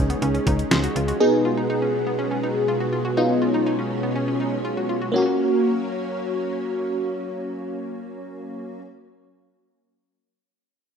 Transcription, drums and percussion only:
0.10 closed hi-hat
0.22 closed hi-hat
0.35 closed hi-hat
0.47 kick, closed hi-hat
0.59 closed hi-hat
0.71 snare, closed hi-hat
0.84 closed hi-hat
0.96 closed hi-hat
1.08 closed hi-hat

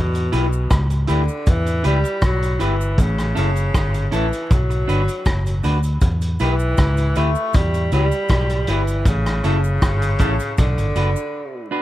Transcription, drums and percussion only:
0.15 closed hi-hat, cabasa
0.32 closed hi-hat, cabasa
0.53 cabasa
0.70 kick, cross-stick, closed hi-hat, cabasa
0.90 closed hi-hat, cabasa
1.07 closed hi-hat, cabasa
1.28 cabasa
1.46 kick, closed hi-hat, cabasa
1.66 closed hi-hat, cabasa
1.84 closed hi-hat, cabasa
2.04 closed hi-hat, cabasa
2.22 kick, cross-stick, closed hi-hat, cabasa
2.42 closed hi-hat, cabasa
2.60 closed hi-hat, cabasa
2.81 cabasa
2.98 kick, closed hi-hat, cabasa
3.18 cross-stick, closed hi-hat, cabasa
3.37 closed hi-hat, cabasa
3.56 closed hi-hat, cabasa
3.74 kick, cross-stick, closed hi-hat, cabasa
3.94 closed hi-hat, cabasa
4.12 closed hi-hat, cabasa
4.33 closed hi-hat, cabasa
4.51 kick, closed hi-hat, cabasa
4.70 closed hi-hat, cabasa
4.89 closed hi-hat, cabasa
5.08 closed hi-hat, cabasa
5.26 kick, cross-stick, closed hi-hat, cabasa
5.46 closed hi-hat, cabasa
5.64 closed hi-hat, cabasa
5.83 closed hi-hat, cabasa
6.01 kick, closed hi-hat, cabasa
6.21 closed hi-hat, cabasa
6.39 closed hi-hat, cabasa
6.59 cabasa
6.77 kick, cross-stick, closed hi-hat, cabasa
6.97 closed hi-hat, cabasa
7.15 closed hi-hat, cabasa
7.35 cabasa
7.53 kick, closed hi-hat, cabasa
7.74 closed hi-hat, cabasa
7.92 closed hi-hat, cabasa
8.11 closed hi-hat, cabasa
8.29 kick, cross-stick, closed hi-hat, cabasa
8.49 closed hi-hat, cabasa
8.67 closed hi-hat, cabasa
8.87 closed hi-hat, cabasa
9.05 kick, closed hi-hat, cabasa
9.26 cross-stick, closed hi-hat, cabasa
9.44 closed hi-hat, cabasa
9.64 cabasa
9.82 kick, cross-stick, closed hi-hat, cabasa
10.02 closed hi-hat, cabasa
10.19 kick, closed hi-hat, cabasa
10.40 closed hi-hat, cabasa
10.58 kick, closed hi-hat, cabasa
10.78 closed hi-hat, cabasa
10.96 closed hi-hat, cabasa
11.16 cabasa

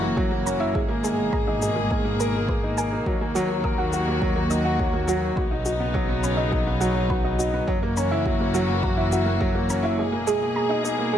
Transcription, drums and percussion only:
0.17 kick
0.47 shaker
0.75 kick
1.04 shaker
1.33 kick
1.62 shaker
1.91 kick
2.20 shaker
2.49 kick
2.78 shaker
3.06 kick
3.35 shaker
3.64 kick
3.93 shaker
4.22 kick
4.50 shaker
4.79 kick
5.08 shaker
5.37 kick
5.65 shaker
5.95 kick
6.23 shaker
6.52 kick
6.81 shaker
7.10 kick
7.39 shaker
7.68 kick
7.97 shaker
8.26 kick
8.54 shaker
8.83 kick
9.12 shaker
9.41 kick
9.69 shaker
10.27 shaker
10.85 shaker

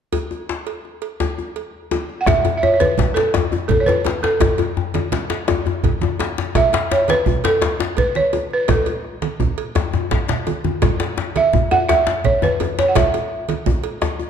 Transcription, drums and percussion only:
0.13 cowbell, djembe bass
0.31 djembe tone
0.49 djembe slap
0.67 cowbell
0.85 djembe slap
1.02 cowbell
1.20 cowbell, djembe slap, djembe bass
1.38 djembe slap, djembe tone
1.56 cowbell
1.91 cowbell, djembe slap, djembe tone
2.10 djembe slap
2.26 bombo rim, bombo low, cowbell, djembe slap, djembe tone, low conga, djembe bass
2.45 cowbell, djembe tone
2.63 djembe tone
2.80 cowbell, djembe slap, high conga, djembe tone
2.98 bombo low, djembe slap, djembe tone, low conga
3.16 cowbell, djembe slap
3.34 bombo rim, cowbell, djembe slap, djembe tone, djembe bass
3.52 djembe tone
3.69 bombo low, cowbell, djembe tone, low conga
3.86 djembe slap, high conga, djembe tone
4.04 cowbell, djembe slap, high conga, djembe tone
4.22 djembe slap, high conga
4.40 bombo rim, bombo low, cowbell, djembe slap, djembe tone, low conga, djembe bass
4.58 cowbell, djembe tone
4.77 djembe tone
4.94 cowbell, djembe slap, high conga, djembe tone
5.12 djembe slap, djembe tone, low conga
5.30 cowbell, djembe slap
5.48 bombo rim, cowbell, djembe slap, djembe tone, djembe bass
5.66 djembe tone
5.83 bombo low, cowbell, djembe tone, low conga
6.01 djembe slap, high conga, djembe tone
6.19 cowbell, djembe slap, djembe tone
6.37 djembe slap, high conga
6.55 bombo rim, bombo low, cowbell, djembe slap, low conga, djembe bass
6.73 cowbell, djembe slap, djembe tone
6.92 djembe slap
7.08 cowbell, djembe slap, high conga
7.26 bombo low, djembe tone, low conga
7.44 cowbell, djembe slap
7.62 bombo rim, cowbell, djembe slap, djembe bass
7.80 djembe slap, djembe tone
7.97 bombo low, cowbell, low conga
8.15 djembe slap, high conga
8.33 cowbell, djembe tone, high conga
8.51 high conga
8.68 bombo rim, bombo low, cowbell, djembe slap, high conga, djembe bass, low conga
8.86 cowbell, djembe slap, djembe tone
9.05 bombo rim
9.22 bombo rim, cowbell, djembe slap, high conga
9.40 bombo rim, bombo low, djembe tone, high conga, low conga
9.58 cowbell
9.75 bombo rim, cowbell, djembe slap, djembe tone, djembe bass
9.93 djembe slap, djembe tone, low conga
10.11 bombo rim, bombo low, cowbell, djembe slap, low conga
10.28 djembe slap, low conga
10.47 bombo rim, cowbell, djembe tone, high conga
10.64 bombo rim, djembe slap, djembe tone, high conga
10.82 bombo rim, bombo low, cowbell, djembe slap, djembe tone, djembe bass, low conga
11.00 cowbell, djembe slap, djembe tone
11.18 djembe slap
11.36 cowbell, djembe slap, high conga
11.53 bombo low, djembe tone, low conga
11.71 cowbell, djembe slap, djembe tone
11.89 bombo rim, cowbell, djembe slap, djembe bass
12.07 djembe slap, djembe tone
12.24 bombo low, cowbell, low conga
12.42 djembe slap, djembe tone, high conga
12.60 cowbell, djembe tone, high conga
12.78 djembe slap, high conga
12.95 bombo rim, bombo low, cowbell, djembe slap, low conga, djembe bass
13.14 cowbell, djembe tone
13.48 cowbell, djembe slap, high conga
13.66 bombo low, djembe tone, low conga
13.84 cowbell, djembe slap
14.02 bombo rim, cowbell, djembe slap, djembe bass
14.19 djembe tone

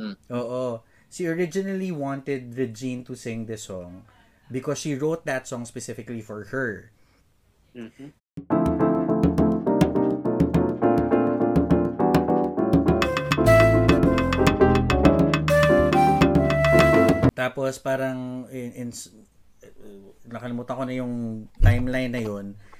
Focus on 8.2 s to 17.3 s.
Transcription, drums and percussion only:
8.37 high conga
8.52 high conga
8.66 high conga
8.81 high conga
8.95 high conga
9.10 high conga
9.23 high conga
9.38 high conga
9.52 high conga
9.67 high conga
9.81 high conga
9.96 high conga
10.10 high conga
10.25 high conga
10.40 high conga
10.54 high conga
10.69 high conga
10.83 high conga
10.98 high conga
11.13 high conga
11.27 high conga
11.41 high conga
11.56 high conga
11.71 high conga
11.85 high conga
12.00 high conga
12.15 high conga
12.30 high conga
12.44 high conga
12.59 high conga
12.73 high conga
12.88 high conga
13.02 high conga, high timbale
13.17 high conga, high timbale
13.31 high conga, high timbale
13.46 high conga
13.60 high conga, high timbale
13.75 high conga
13.89 high conga, high timbale
14.03 high conga
14.18 high conga, high timbale
14.33 high conga, high timbale
14.47 high conga, high timbale
14.62 high conga
14.75 high conga, high timbale
14.90 high conga, high timbale
15.05 high conga, high timbale, low timbale
15.19 high conga
15.34 high conga, high timbale
15.48 high conga, high timbale
15.63 high conga, high timbale
15.78 high conga
15.92 high conga, high timbale
16.07 high conga
16.21 high conga, high timbale
16.35 high conga
16.50 high conga, high timbale
16.65 high conga, high timbale
16.79 high conga, high timbale
16.93 high conga, high timbale
17.09 high conga
17.23 low conga, high timbale

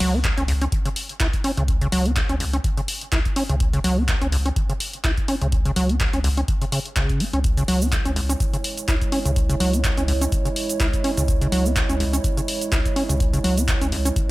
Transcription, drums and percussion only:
0.00 open hi-hat
0.24 kick, clap, closed hi-hat
0.38 closed hi-hat
0.48 open hi-hat
0.61 closed hi-hat
0.72 kick, closed hi-hat
0.85 closed hi-hat
0.96 open hi-hat
1.09 closed hi-hat
1.20 kick, clap, closed hi-hat
1.33 kick, closed hi-hat
1.44 open hi-hat
1.57 closed hi-hat
1.68 kick, closed hi-hat
1.81 closed hi-hat
1.92 open hi-hat
2.05 closed hi-hat
2.16 kick, clap, closed hi-hat
2.29 closed hi-hat
2.40 open hi-hat
2.53 closed hi-hat
2.64 kick, closed hi-hat
2.77 closed hi-hat
2.88 open hi-hat
3.01 closed hi-hat
3.12 kick, clap, closed hi-hat
3.25 kick, closed hi-hat
3.36 open hi-hat
3.49 closed hi-hat
3.60 kick, closed hi-hat
3.73 closed hi-hat
3.84 open hi-hat
4.08 kick, clap, closed hi-hat
4.22 closed hi-hat
4.32 open hi-hat
4.46 closed hi-hat
4.56 kick, closed hi-hat
4.70 closed hi-hat
4.80 open hi-hat
4.93 closed hi-hat
5.04 kick, clap, closed hi-hat
5.17 kick, closed hi-hat
5.28 open hi-hat
5.41 closed hi-hat
5.52 kick, closed hi-hat
5.65 closed hi-hat
5.76 open hi-hat
5.89 closed hi-hat
6.00 kick, clap, closed hi-hat
6.13 closed hi-hat
6.24 open hi-hat
6.37 closed hi-hat
6.48 kick, closed hi-hat
6.62 closed hi-hat
6.72 open hi-hat
6.86 closed hi-hat
6.96 kick, clap, closed hi-hat
7.09 kick, closed hi-hat
7.20 open hi-hat
7.33 closed hi-hat
7.44 kick, closed hi-hat, shaker
7.57 closed hi-hat, shaker
7.68 open hi-hat
7.82 shaker
7.92 kick, clap, closed hi-hat, shaker
8.05 closed hi-hat, shaker
8.16 open hi-hat
8.30 closed hi-hat, shaker
8.40 kick, closed hi-hat, shaker
8.54 closed hi-hat, shaker
8.64 open hi-hat
8.77 closed hi-hat, shaker
8.88 kick, clap, closed hi-hat, shaker
9.01 kick, closed hi-hat, shaker
9.12 open hi-hat
9.25 closed hi-hat, shaker
9.36 kick, closed hi-hat, shaker
9.50 closed hi-hat, shaker
9.60 open hi-hat
9.73 closed hi-hat, shaker
9.84 kick, clap, closed hi-hat, shaker
9.97 closed hi-hat, shaker
10.08 open hi-hat
10.21 closed hi-hat, shaker
10.32 kick, closed hi-hat, shaker
10.45 closed hi-hat, shaker
10.56 open hi-hat
10.69 closed hi-hat, shaker
10.80 kick, clap, closed hi-hat, shaker
10.93 kick, closed hi-hat, shaker
11.04 open hi-hat
11.17 closed hi-hat, shaker
11.28 kick, closed hi-hat, shaker
11.41 closed hi-hat, shaker
11.52 open hi-hat
11.66 shaker
11.76 kick, clap, closed hi-hat, shaker
11.90 closed hi-hat, shaker
12.00 open hi-hat
12.13 closed hi-hat, shaker
12.24 kick, closed hi-hat, shaker
12.37 closed hi-hat, shaker
12.48 open hi-hat
12.61 closed hi-hat, shaker
12.72 kick, clap, closed hi-hat, shaker
12.85 kick, closed hi-hat, shaker
12.96 open hi-hat
13.10 closed hi-hat, shaker
13.20 kick, closed hi-hat, shaker
13.34 closed hi-hat, shaker
13.44 open hi-hat
13.57 closed hi-hat, shaker
13.68 kick, clap, closed hi-hat, shaker
13.81 closed hi-hat, shaker
13.92 open hi-hat
14.05 closed hi-hat, shaker
14.16 kick, closed hi-hat, shaker

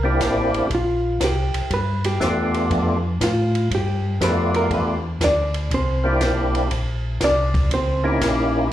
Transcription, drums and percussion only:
0.20 kick, snare, hi-hat pedal, ride
0.54 ride
0.70 kick, ride
1.20 kick, snare, hi-hat pedal, ride
1.54 ride
1.71 kick, ride
2.04 ride
2.21 kick, snare, hi-hat pedal
2.54 ride
2.71 kick, ride
3.21 kick, snare, hi-hat pedal, ride
3.55 ride
3.71 kick, ride
4.21 kick, snare, hi-hat pedal, ride
4.54 ride
4.71 kick, ride
5.21 kick, snare, hi-hat pedal, ride
5.54 ride
5.71 kick, ride
6.21 kick, snare, hi-hat pedal, ride
6.55 ride
6.71 kick, ride
7.21 kick, snare, hi-hat pedal, ride
7.54 kick, ride
7.71 kick, ride
8.21 kick, snare, hi-hat pedal, ride

